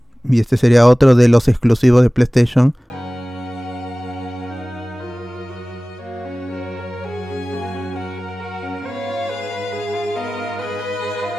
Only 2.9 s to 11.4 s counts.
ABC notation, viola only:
X:1
M:3/4
L:1/8
Q:1/4=66
K:F#
V:1 name="Viola"
C2 C D E F | F A G F A2 | c _c _A ^A c2 |]